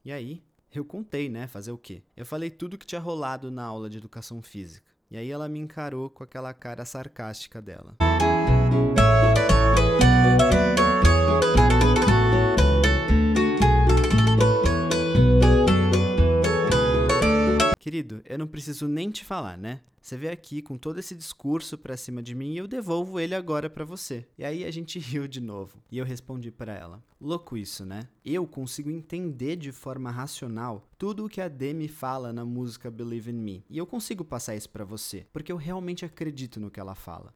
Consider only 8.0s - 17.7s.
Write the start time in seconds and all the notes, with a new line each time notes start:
Already playing: E2 E3 E4 A4
8.19 C#4 E4 G#4
8.47 B1 B2
8.71 C#4 E4 G#4
8.96 A1 A3 C#5 E5
9.22 E4 A4 C#5
9.36 B4 D5
9.49 A1 E3 A4 C#5
9.73 E4 G#4 A4 B4 C#5
9.99 B1 B3 D5 F#5
10.23 F#4 B4 D5
10.39 C#5 E5
10.50 D#2 F#3 B4 D5
10.76 F#4 A4 B4 C#5 D5
11.02 E2 E3 G#4 C#5
11.27 D4 E4 G#4
11.42 G#4 B4
11.54 A#1 B3 E4 G#4
11.69 F#4 A4
11.80 D4 E4 G#4 B4
11.95 F#4 A4
12.01 G#4 B4
12.07 A1 A3 F#4 A4
12.32 E4 A4 C#5
12.57 C#2 E3 B4
12.84 E4 A4 C#5
13.08 D2 D3
13.35 D4 F#4 A4
13.60 B1 A3 G#4
13.87 D4 F#4 A4
13.97 A4
14.04 A4
14.10 A1 A3 A4
14.18 A4
14.27 A4
14.37 E4 A4 B4 C#5
14.63 E2 E3 C#5
14.90 E4 A4 B4 C#5
15.15 B1 B3
15.40 F#4 G#4 B4 D5
15.67 F#2 F#3 A4
15.91 F#4 B4 D5
16.17 E2 E3
16.42 E4 G#4 A4 B4 C#5
16.67 C#2 B2 G#4
16.71 B4
16.93 E4 G#4 B4
17.09 A4 C#5
17.21 D2 D3 A4 D5
17.46 D4 F#4 A4
17.60 C#5 E5